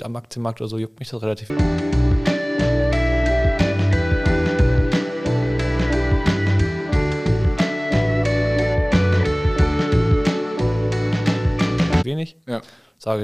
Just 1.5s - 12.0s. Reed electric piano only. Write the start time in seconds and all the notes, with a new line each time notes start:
Already playing: D4 F#4 A4 B4
1.57 D4 E4
1.63 G4
2.58 D4 E4 A4
3.24 D4 E4
3.30 G4
4.23 D4 E4
4.29 G4
5.25 D4 E4 A4
5.90 D4 E4
5.97 G4
6.89 D4 F#4
6.96 A4
7.91 D4 F#4 B4
8.56 D4 F#4
8.62 A4
9.56 D4 F#4
9.62 A4
10.57 D4 F#4 B4
11.90 D4 F#4 A4